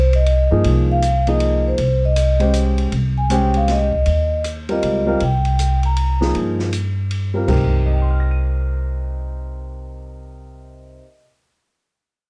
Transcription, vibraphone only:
Already playing: C5
0.16 D#5
0.92 F5
1.29 D#5
1.68 C5
2.05 D#5
3.18 G#5
3.33 G5
3.57 F5
3.71 D#5
4.72 D#5
5.23 G5
5.86 A#5

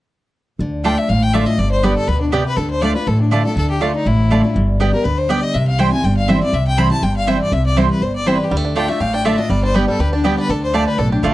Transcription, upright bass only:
0.59 D2
1.09 A1
1.58 G1
2.08 D2
2.57 D2
3.07 A1
3.56 D2
4.06 A1
4.56 G1
5.05 D2
5.54 C2
6.04 G1
6.53 C2
7.02 G1
7.52 C2
8.02 G1
8.51 D2
9.00 A1
9.50 G1
9.99 D2
10.49 D2
10.98 B1
11.23 A1

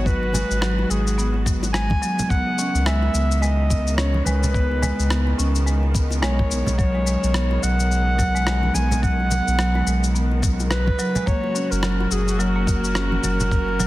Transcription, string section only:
Already playing: D#3 F#3 G#3 B3 F#4
2.31 C#3 D#3 E3
6.78 F#3
11.27 A#2 C#4 F#4

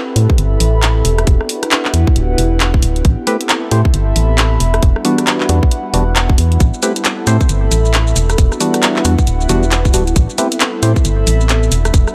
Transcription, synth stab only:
3.27 A3 C4 E4 G4 B4
3.72 A3 C4 E4 G4 C5
5.05 E3 G3 B3 D4 F#4
5.49 E3 G3 B3 D4 F#4
5.94 E3 G3 B3 D4 F#4
6.83 A3 C4 E4 G4 B4
7.27 A3 C4 E4 G4 C5
8.61 E3 G3 B3 D4 F#4
9.05 E3 G3 B3 D4 F#4
9.49 E3 G3 B3 D4 F#4
9.94 E3 G3 B3 D4 F#4
10.38 A3 C4 E4 G4 B4
10.83 A3 C4 E4 G4 C5

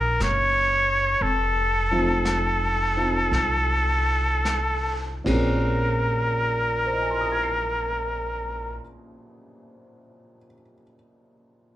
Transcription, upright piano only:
Already playing: F#3 A#3 C#4 D#4 F4 F#4
1.91 F3 A3 C4 D#4 F4
2.96 C4 D#4 F4
5.24 A#2 A#3 C4 C#4 G#4
6.86 C5
6.93 D#5
7.02 G#5
7.11 C6
7.21 D#6
7.32 G#6
7.43 C7

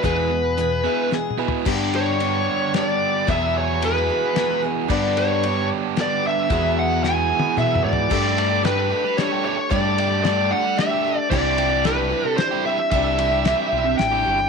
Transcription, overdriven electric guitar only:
0.04 E2 B2 E3
0.31 E2 B2
0.58 E2 B2
0.84 E2 B2 E3
1.11 E2 B2
1.38 E2 B2 E3
1.66 G2 D3 G3 B3 D4 G4
3.27 E2 B2 E3 B3 E4 G#4
4.88 G2 D3 G3 B3 D4 G4
6.49 E2 B2 E3 B3 E4 G#4
8.10 G3 A3 D4 G4
8.37 G3 A3 D4 G4
8.50 A3 D4 G4
8.64 G3 A3 D4 G4
8.90 G3 A3 D4 G4
9.04 muted overdriven electric guitar stroke
9.31 A3 D4 G4
9.57 muted overdriven electric guitar stroke
9.71 G3 A3 D4 G4
9.98 G3 A3 D4 G4
10.11 A3 D4 G4
10.24 G3 A3 D4 G4
10.52 G3 A3 D4 G4
10.65 muted overdriven electric guitar stroke
10.91 A3 D4 G4
11.18 muted overdriven electric guitar stroke
11.30 C3 E3 G3 E4 G4
11.57 E3 G3 E4 G4
11.70 G3 E4 G4
11.84 C3 E3 G3 E4 G4
12.10 E3 G3 E4 G4
12.25 muted overdriven electric guitar stroke
12.51 G3 E4 G4
12.79 muted overdriven electric guitar stroke
12.91 C3 E3 G3 E4 G4
13.18 E3 G3 E4 G4
13.32 G3 E4 G4
13.45 C3 E3 G3 E4 G4
13.72 E3 G3 E4 G4
13.85 muted overdriven electric guitar stroke
14.12 G3 E4 G4
14.39 muted overdriven electric guitar stroke

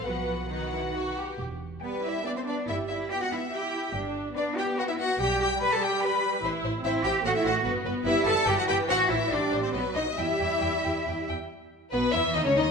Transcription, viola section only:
0.04 F#4 B4
0.51 F#4 B4
1.83 G3
2.25 B3
2.69 G3
3.12 B3
3.54 E4
3.96 D4
4.37 B3
5.20 G3
6.44 E4
6.85 C4
7.25 A3
7.66 B3
8.06 G3
8.48 E3
9.31 G3
9.74 F#3
10.18 G3
11.93 B3
12.13 E4
12.35 D#4
12.45 C#4
12.56 D#4

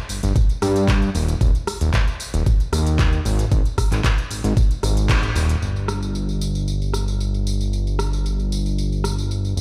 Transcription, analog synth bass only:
0.10 G1
0.23 G1
0.62 G2
1.15 D#1
1.41 D#1
1.81 D#1
2.34 D#1
2.72 D#2
3.25 G#1
3.52 G#1
3.92 G#1
4.31 G#1
4.44 G#1
4.83 G#1
5.36 D#1
5.62 G1
9.57 D#1

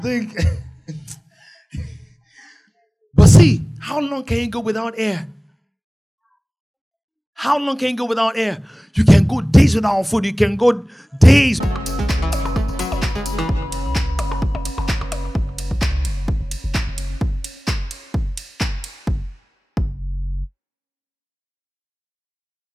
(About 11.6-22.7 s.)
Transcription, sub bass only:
11.63 F#1
11.99 C#2
12.33 F#1
12.69 F#1
12.92 F#1
13.15 F#1
13.49 F#1
13.85 C#2
14.19 F#1
14.55 F#1
14.78 F#1
15.01 F#1
15.35 F#1
15.71 C#2
16.05 F#1
16.41 F#1
16.64 F#1
16.87 F#1
19.07 F#1
19.77 F#1

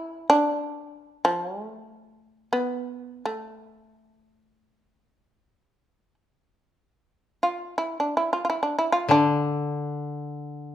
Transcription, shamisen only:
Already playing: E4
0.30 D4
1.25 F3
1.66 A3
2.53 B3
3.25 A3
7.43 F4
7.78 E4
8.00 D4
8.17 E4
8.33 F4
8.45 F4
8.50 E4
8.63 D4
8.79 E4
8.92 F4
9.11 D4

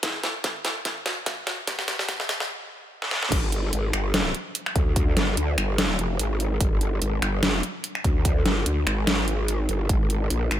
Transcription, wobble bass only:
3.32 G1
3.73 G#1
3.94 G1
4.76 D2
5.17 G1
5.37 D2
5.58 G1
5.99 F1
6.19 G#1
6.61 G1
7.02 G#1
7.22 G1
8.05 D2
8.46 G1
8.66 D2
8.87 G#1
9.69 G1
9.89 G#1
10.31 A#1
10.51 G#1

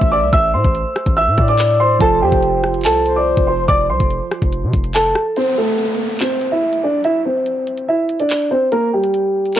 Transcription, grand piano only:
Already playing: E5
0.12 D5 D6
0.33 E5 E6
0.54 C5 C6
1.17 E5 E6
1.49 D5 D6
1.80 C5 C6
2.01 A4 A5
2.22 G4 G5
2.85 A4 A5
3.16 D5 D6
3.47 C5 C6
3.68 D5 D6
3.90 C5 C6
4.94 A4 A5
5.36 C4 C5
5.58 A3 A4
6.21 C4 C5
6.52 E4 E5
6.84 D4 D5
7.04 E4 E5
7.25 C4 C5
7.88 E4 E5
8.20 D4 D5
8.51 C4 C5
8.72 A#3 A#4
8.93 G3 G4
9.56 A#4

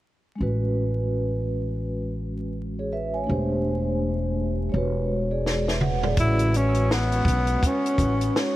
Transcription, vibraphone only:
0.35 G#3 C#4
0.41 F#4 B4
2.79 G#4 C#5
2.93 B4 E5
3.14 C#5 G#5
3.24 A3 D4
3.29 G4 C5
4.69 G#3 C#5
4.74 F#4 B4
5.31 G#4 D5
5.68 B4 E5
5.81 B4 F#5
6.03 G#4 D5
6.14 G#3 C#4
6.19 F#4 B4
8.32 G#3 C#4 F#4 C#5

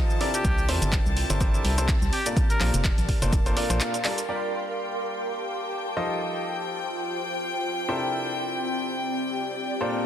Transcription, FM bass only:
0.45 C2
0.69 E2
0.82 G1
1.06 C2
1.30 G1
1.65 C2
2.02 C2
2.61 A#1
2.74 F1
2.98 A#1
3.22 F1
3.70 A#1

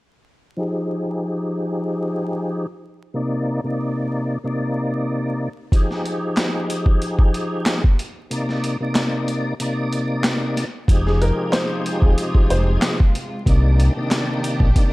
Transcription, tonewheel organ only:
0.57 F3 D#4 G4 G#4
3.14 C3 A#3 D#4 D5
3.64 C3 A#3 D#4 D5
4.44 C3 A#3 D#4 D5
5.73 F3 D#4 G4 G#4
8.30 C3 A#3 D#4 D5
8.80 C3 A#3 D#4 D5
9.60 C3 A#3 D#4 D5
10.89 F3 D#4 G4 G#4
13.46 C3 A#3 D#4 D5
13.96 C3 A#3 D#4 D5
14.76 C3 A#3 D#4 D5

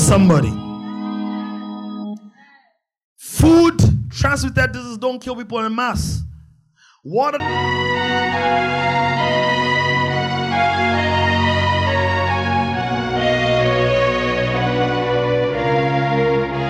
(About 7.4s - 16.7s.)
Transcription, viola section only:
Already playing: D#4
7.49 B3 F#4
9.22 B3 F#4
10.10 A#3 F#4
11.85 A#3 F#4
12.73 A#3 F#4
13.63 B3
14.54 D4 F#4
15.53 C#4 F4
16.53 C#4 F4

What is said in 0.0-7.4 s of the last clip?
somebody. Food transmitted diseases don't kill people in mass. Water